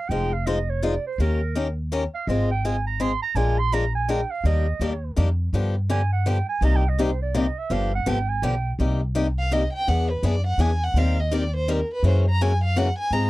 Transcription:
Already playing: clarinet F5
0.09 upright bass F1, steel-string acoustic guitar F3 G#3 D#4 F4 C5, clarinet G5
0.33 clarinet F5
0.46 steel-string acoustic guitar F3 G#3 D#4 F4 C5, clarinet D#5
0.70 clarinet C#5
0.82 steel-string acoustic guitar F3 G#3 D#4 F4 C5, clarinet D5
1.06 clarinet C5
1.18 upright bass D#2, steel-string acoustic guitar D#3 A#3 C#4 G4 A#4, clarinet A#4
1.55 steel-string acoustic guitar D#3 A#3 C#4 G4 A#4
1.92 steel-string acoustic guitar D#3 A#3 C#4 G4 A#4
2.14 clarinet F5
2.27 upright bass G#1, steel-string acoustic guitar G#3 C4 F4 G#4, clarinet D#5
2.51 clarinet G5
2.65 steel-string acoustic guitar G#3 C4 F4 G#4, clarinet G#5
2.87 clarinet A#5
3.00 steel-string acoustic guitar G#3 C4 F4 G#4, clarinet C6
3.22 clarinet A#5
3.35 upright bass A#1, steel-string acoustic guitar F3 G#3 D4 F4 A#4, clarinet G#5
3.58 clarinet C6
3.72 steel-string acoustic guitar F3 G#3 D4 F4 A#4, clarinet A#5
3.95 clarinet G#5
4.08 steel-string acoustic guitar F3 G#3 D4 F4 A#4, clarinet G5
4.30 clarinet F5
4.44 upright bass D#2, steel-string acoustic guitar D#3 G3 A#3 D4 G4, clarinet D#5
4.80 upright bass D#2, steel-string acoustic guitar D#3 G3 A#3 D4 G4
5.16 upright bass F2, steel-string acoustic guitar D#3 G3 A#3 D4 G4
5.53 upright bass G2, steel-string acoustic guitar D3 F3 B3 D4 G4
5.90 steel-string acoustic guitar D3 F3 B3 D4 G4, clarinet G#5
6.12 clarinet F#5
6.26 steel-string acoustic guitar D3 F3 B3 D4 G4, clarinet G5
6.49 clarinet G#5
6.61 upright bass C2, steel-string acoustic guitar C3 G3 A#3 D#4 G4, clarinet A#5
6.76 clarinet G5
6.89 clarinet D#5
6.99 steel-string acoustic guitar C3 G3 A#3 D#4 G4, clarinet C5
7.22 clarinet D5
7.34 steel-string acoustic guitar C3 G3 A#3 D#4 G4, clarinet D#5
7.58 clarinet E5
7.70 upright bass G1, steel-string acoustic guitar D3 F3 B3 D4 G4, clarinet F5
7.95 clarinet F#5
8.06 upright bass G#1, steel-string acoustic guitar D3 F3 B3 D4 G4, clarinet G5
8.28 clarinet G#5
8.42 upright bass B1, steel-string acoustic guitar D3 F3 B3 D4 G4, clarinet G5
8.79 upright bass C2, steel-string acoustic guitar C3 G3 A#3 D#4 G4
9.15 steel-string acoustic guitar C3 G3 A#3 D#4 G4
9.39 violin F5
9.51 steel-string acoustic guitar C3 G3 A#3 D#4 G4, violin D#5
9.73 violin G5
9.87 upright bass E2, steel-string acoustic guitar E3 B3 D4 G#4, violin F#5
10.10 violin B4
10.23 upright bass F#2, steel-string acoustic guitar E3 B3 D4 G#4, violin D5
10.47 violin F#5
10.58 upright bass E2, steel-string acoustic guitar E3 B3 D4 G#4, violin G#5
10.83 violin F#5
10.94 upright bass D#2, steel-string acoustic guitar D#3 G3 C4 G4 A#4
10.98 violin F5
11.20 violin D#5
11.31 steel-string acoustic guitar D#3 G3 C4 G4 A#4, violin D5
11.56 violin C5
11.68 steel-string acoustic guitar D#3 G3 C4 G4 A#4, violin A#4
11.93 violin B4
12.03 upright bass F#2, steel-string acoustic guitar C#3 E3 A#3 C#4 F#4
12.07 violin C5
12.30 violin A#5
12.41 steel-string acoustic guitar C#3 E3 A#3 C#4 F#4, violin G#5
12.64 violin F5
12.76 steel-string acoustic guitar C#3 E3 A#3 C#4 F#4, violin F#5
12.99 violin G#5
13.11 upright bass G#2, steel-string acoustic guitar G#3 C4 F4 G#4, violin A#5

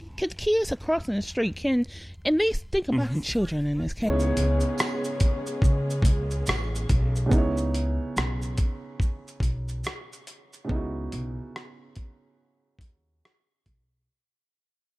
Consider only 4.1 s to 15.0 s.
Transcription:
Already playing: upright bass C#2, felt piano C#3 B3 D#4 E4 C#5, string section C#3 G#3 B3 C#4 G#4, upright piano C#5
4.19 shaker
4.37 upright bass C#2, closed hi-hat, shaker
4.60 shaker
4.78 cross-stick, tambourine, shaker
5.04 shaker
5.20 kick, closed hi-hat, shaker
5.46 shaker
5.62 upright bass C#3, kick, shaker
5.90 shaker
6.02 upright bass C#2, kick, closed hi-hat, shaker
6.31 shaker
6.46 upright bass A1, cross-stick, tambourine, shaker
6.75 shaker
6.89 upright bass B1, kick, closed hi-hat, shaker
7.15 shaker
7.26 felt piano C#3 B3
7.31 upright bass C#2, felt piano D#4 E4, kick, shaker
7.38 felt piano C#5
7.57 shaker
7.74 closed hi-hat, shaker
8.17 upright bass B1, cross-stick, shaker
8.42 shaker
8.58 kick, closed hi-hat, shaker
9.00 kick, shaker
9.28 shaker
9.40 upright bass B1, kick, closed hi-hat, shaker
9.68 shaker
9.84 cross-stick, shaker
10.13 shaker
10.27 closed hi-hat, shaker
10.53 shaker
10.64 felt piano C#3 B3
10.69 upright bass C#2, felt piano D#4, kick
10.73 felt piano E4 F#4
11.12 upright bass B1, closed hi-hat
11.56 cross-stick
11.96 kick, closed hi-hat
12.79 upright bass D#2, kick, closed hi-hat
13.25 cross-stick
13.66 upright bass B1, kick, closed hi-hat

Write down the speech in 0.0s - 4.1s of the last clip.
Because kids are crossing the street can at least think about the children in this case.